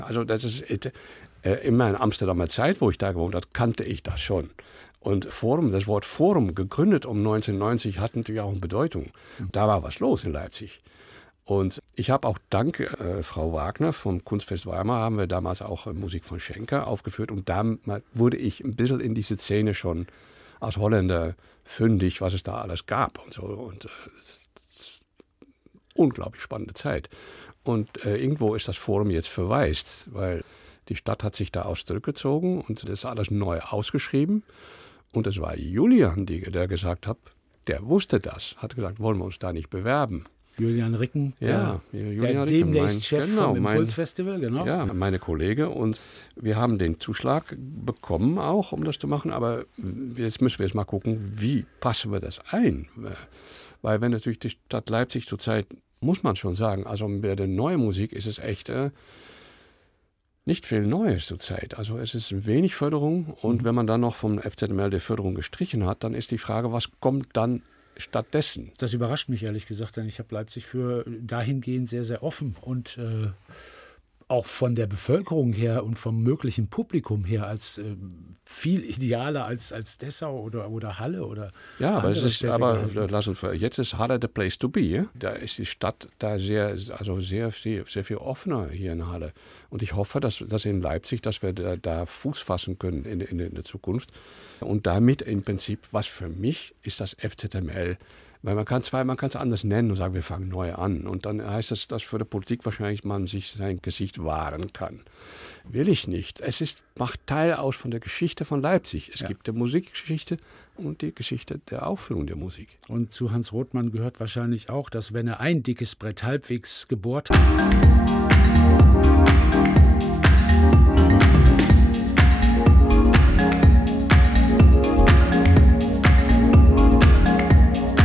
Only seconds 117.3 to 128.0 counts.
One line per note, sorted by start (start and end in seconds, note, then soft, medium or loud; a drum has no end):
117.30 121.66 D#3 medium
117.30 121.65 A#3 medium
117.30 121.66 F4 medium
117.30 121.66 G4 medium
117.30 finger snap loud
117.30 clap loud
117.34 117.46 F4 medium
117.34 kick loud
117.34 shaker soft
117.48 117.53 D#4 medium
117.58 117.70 G3 loud
117.58 117.68 C#4 medium
117.58 117.68 D#4 medium
117.58 117.68 F4 medium
117.58 117.68 G4 loud
117.58 open hi-hat medium
117.58 shaker medium
117.72 117.80 A#1 medium
117.72 finger snap medium
117.72 shaker soft
117.83 117.93 D#2 loud
117.83 117.95 A#3 loud
117.83 kick loud
117.83 shaker soft
118.07 open hi-hat medium
118.07 shaker medium
118.21 shaker soft
118.31 118.38 G3 medium
118.31 finger snap medium
118.31 kick loud
118.31 clap loud
118.31 shaker soft
118.44 118.54 A#3 medium
118.55 118.74 D#2 medium
118.55 118.68 A#3 loud
118.55 open hi-hat medium
118.55 shaker medium
118.69 118.76 C#4 medium
118.69 118.76 D#4 medium
118.69 118.76 F4 medium
118.69 118.76 G4 loud
118.69 shaker soft
118.80 118.98 G2 medium
118.80 118.91 F4 medium
118.80 kick loud
118.80 shaker soft
118.93 119.14 C#4 loud
118.93 119.14 D#4 medium
118.93 119.14 F4 medium
118.93 119.14 G4 loud
119.03 119.13 C#2 medium
119.03 119.16 D#4 medium
119.03 open hi-hat medium
119.03 shaker medium
119.16 119.25 D#2 medium
119.16 119.29 C#4 medium
119.16 119.29 D#4 medium
119.16 119.29 F4 medium
119.16 119.29 G4 loud
119.16 shaker medium
119.28 119.40 F4 medium
119.28 finger snap loud
119.28 kick loud
119.28 clap loud
119.28 shaker soft
119.41 119.49 A#1 loud
119.41 119.47 D#4 medium
119.52 119.64 G3 medium
119.52 119.61 C#4 loud
119.52 119.61 D#4 medium
119.52 119.61 F4 medium
119.52 119.61 G4 loud
119.52 open hi-hat medium
119.52 shaker medium
119.65 finger snap medium
119.65 shaker medium
119.76 119.86 D#2 loud
119.76 119.89 A#3 loud
119.76 kick loud
119.76 shaker soft
120.01 open hi-hat medium
120.01 shaker medium
120.14 shaker soft
120.24 120.32 G3 medium
120.24 finger snap loud
120.24 kick loud
120.24 clap loud
120.24 shaker soft
120.38 120.48 A#3 medium
120.48 120.67 D#2 medium
120.48 120.61 A#3 loud
120.48 open hi-hat loud
120.48 shaker medium
120.62 120.70 C#4 medium
120.62 120.70 D#4 medium
120.62 120.70 F4 medium
120.62 120.70 G4 medium
120.62 shaker medium
120.73 120.85 F4 medium
120.73 kick loud
120.73 shaker soft
120.86 121.07 C#4 loud
120.86 121.07 D#4 medium
120.86 121.07 F4 medium
120.86 121.07 G4 loud
120.97 121.07 D#2 loud
120.97 121.09 G4 medium
120.97 open hi-hat medium
120.97 high tom medium
120.97 shaker medium
121.10 121.18 G2 medium
121.10 121.21 A#3 loud
121.10 121.23 C#4 medium
121.10 121.23 D#4 medium
121.10 121.23 F4 medium
121.10 121.23 G4 loud
121.10 shaker soft
121.21 121.33 G3 medium
121.21 finger snap loud
121.21 kick loud
121.21 clap loud
121.21 mid tom medium
121.21 shaker soft
121.34 121.44 F4 medium
121.34 kick medium
121.34 mid tom medium
121.46 121.55 A#1 loud
121.46 121.58 G3 medium
121.46 121.55 C#4 medium
121.46 121.55 D#4 medium
121.46 121.55 F4 medium
121.46 121.55 G4 loud
121.46 open hi-hat loud
121.46 shaker loud
121.59 finger snap medium
121.59 snare medium
121.59 shaker soft
121.69 121.79 A#1 loud
121.69 128.04 G#3 medium
121.69 128.04 A#3 medium
121.69 121.82 A#3 loud
121.69 128.04 C#4 medium
121.69 kick loud
121.69 shaker soft
121.93 open hi-hat medium
121.93 shaker medium
122.07 shaker medium
122.18 122.25 G#3 medium
122.18 finger snap loud
122.18 kick loud
122.18 clap loud
122.18 shaker soft
122.31 122.41 A#3 medium
122.42 122.61 A#1 medium
122.42 122.55 A#3 medium
122.42 open hi-hat loud
122.42 shaker loud
122.55 122.63 A#3 medium
122.55 122.63 C#4 medium
122.55 122.63 F4 medium
122.55 122.63 G#4 medium
122.55 shaker medium
122.66 122.85 D#2 medium
122.66 122.78 F4 medium
122.66 kick loud
122.66 shaker soft
122.79 123.01 A#3 loud
122.79 123.01 C#4 medium
122.79 123.01 F4 medium
122.79 123.01 G#4 loud
122.90 123.00 G#1 medium
122.90 123.02 D#4 medium
122.90 open hi-hat medium
122.90 shaker loud
123.04 123.12 A#1 medium
123.04 123.16 A#3 medium
123.04 123.16 C#4 medium
123.04 123.16 F4 medium
123.04 123.16 G#4 loud
123.04 shaker medium
123.14 123.27 F4 medium
123.14 finger snap loud
123.14 kick loud
123.14 clap loud
123.14 shaker soft
123.28 123.36 F1 loud
123.28 123.38 F3 medium
123.39 123.51 G#3 loud
123.39 123.48 A#3 medium
123.39 123.48 C#4 medium
123.39 123.48 F4 medium
123.39 123.48 G#4 loud
123.39 open hi-hat medium
123.39 shaker medium
123.52 finger snap medium
123.52 shaker medium
123.63 123.73 A#1 loud
123.63 123.76 A#3 loud
123.63 kick loud
123.63 shaker soft
123.87 open hi-hat loud
123.87 shaker loud
124.01 shaker medium
124.11 124.18 G#3 medium
124.11 finger snap loud
124.11 kick loud
124.11 clap loud
124.11 shaker soft
124.24 124.34 A#3 medium
124.35 124.54 A#1 medium
124.35 124.48 A#3 loud
124.35 open hi-hat loud
124.35 shaker medium
124.49 124.56 A#3 medium
124.49 124.56 C#4 medium
124.49 124.56 F4 medium
124.49 124.56 G#4 medium
124.49 shaker medium
124.59 124.72 F4 medium
124.59 kick loud
124.59 shaker soft
124.73 124.94 A#3 medium
124.73 124.94 C#4 medium
124.73 124.94 F4 medium
124.73 124.94 G#4 loud
124.83 124.96 D#4 medium
124.83 open hi-hat medium
124.83 shaker loud
124.97 125.06 F1 loud
124.97 125.10 A#3 medium
124.97 125.10 C#4 medium
124.97 125.10 F4 medium
124.97 125.10 G#4 loud
124.97 shaker medium
125.08 125.20 F4 medium
125.08 finger snap loud
125.08 kick loud
125.08 clap loud
125.08 shaker soft
125.21 125.31 F3 medium
125.32 125.44 G#3 loud
125.32 125.42 A#3 medium
125.32 125.42 C#4 medium
125.32 125.42 F4 medium
125.32 125.42 G#4 loud
125.32 open hi-hat loud
125.32 shaker medium
125.45 125.54 F2 medium
125.45 finger snap medium
125.45 shaker medium
125.56 125.66 A#1 loud
125.56 125.69 A#3 loud
125.56 kick loud
125.56 shaker soft
125.81 open hi-hat medium
125.81 shaker medium
125.94 shaker medium
126.05 126.12 G#3 medium
126.05 finger snap loud
126.05 kick loud
126.05 clap loud
126.05 shaker soft
126.18 126.28 A#3 medium
126.28 126.48 A#1 medium
126.28 126.42 A#3 loud
126.28 open hi-hat loud
126.28 shaker medium
126.42 126.50 A#3 medium
126.42 126.50 C#4 medium
126.42 126.50 F4 medium
126.42 126.50 G#4 medium
126.42 shaker medium
126.53 126.72 D#2 medium
126.53 126.65 F4 medium
126.53 kick loud
126.53 shaker soft
126.67 126.88 A#3 loud
126.67 126.88 C#4 medium
126.67 126.88 F4 medium
126.67 126.88 G#4 loud
126.77 126.88 G#1 medium
126.77 126.89 D#4 medium
126.77 open hi-hat medium
126.77 shaker loud
126.91 126.99 A#1 medium
126.91 127.03 A#3 medium
126.91 127.03 C#4 medium
126.91 127.03 F4 medium
126.91 127.03 G#4 loud
126.91 shaker medium
127.02 127.14 F4 medium
127.02 finger snap loud
127.02 kick loud
127.02 clap loud
127.02 shaker soft
127.15 127.23 F1 medium
127.15 127.25 F3 medium
127.26 127.38 G#3 loud
127.26 127.35 A#3 medium
127.26 127.35 C#4 medium
127.26 127.35 F4 medium
127.26 127.35 G#4 loud
127.26 open hi-hat loud
127.26 shaker medium
127.39 finger snap medium
127.39 shaker medium
127.50 127.60 A#1 loud
127.50 127.63 A#3 loud
127.50 kick loud
127.50 shaker soft
127.75 open hi-hat medium
127.75 shaker loud
127.88 shaker medium
127.98 128.04 G#3 medium
127.98 finger snap loud
127.98 kick loud
127.98 clap loud
127.98 shaker soft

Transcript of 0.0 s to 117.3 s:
Also das ist äh, in meiner Amsterdamer Zeit, wo ich da gewohnt habe, kannte ich das schon. Und Forum, das Wort Forum, gegründet um 1990, hat natürlich auch eine Bedeutung. Da war was los in Leipzig. Und ich habe auch dank äh, Frau Wagner vom Kunstfest Weimar haben wir damals auch äh, Musik von Schenker aufgeführt und da wurde ich ein bisschen in diese Szene schon als Holländer fündig, was es da alles gab und so. Und äh, unglaublich spannende Zeit. Und äh, irgendwo ist das Forum jetzt verwaist, weil die Stadt hat sich da aus zurückgezogen und das ist alles neu ausgeschrieben. Und es war Julian, die, der gesagt hat, der wusste das, hat gesagt, wollen wir uns da nicht bewerben. Julian Ricken, ja, der, Julian der Ricken, demnächst mein, Chef genau, vom Impulsfestival, genau. Ja, meine Kollege und wir haben den Zuschlag bekommen auch, um das zu machen, aber jetzt müssen wir jetzt mal gucken, wie passen wir das ein? Weil wenn natürlich die Stadt Leipzig zurzeit, muss man schon sagen, also bei der neuen Musik ist es echt äh, nicht viel Neues zurzeit. Also es ist wenig Förderung und mhm. wenn man dann noch vom FZML die Förderung gestrichen hat, dann ist die Frage, was kommt dann stattdessen? Das überrascht mich ehrlich gesagt, denn ich habe Leipzig für dahingehend sehr, sehr offen und äh, auch von der Bevölkerung her und vom möglichen Publikum her als äh, viel idealer als, als Dessau oder, oder Halle oder Ja, aber, es ist, aber lass uns, jetzt ist Halle the place to be. Da ist die Stadt da sehr, also sehr, sehr, sehr viel offener hier in Halle. Und ich hoffe, dass, dass in Leipzig, dass wir da, da Fuß fassen können in, in, in der Zukunft. Und damit im Prinzip, was für mich ist das FZML weil man kann zwar, man kann es anders nennen und sagen, wir fangen neu an. Und dann heißt das, dass für die Politik wahrscheinlich man sich sein Gesicht wahren kann. Will ich nicht. Es ist, macht Teil aus von der Geschichte von Leipzig. Es ja. gibt die Musikgeschichte und die Geschichte der Aufführung der Musik. Und zu Hans Rothmann gehört wahrscheinlich auch, dass wenn er ein dickes Brett halbwegs gebohrt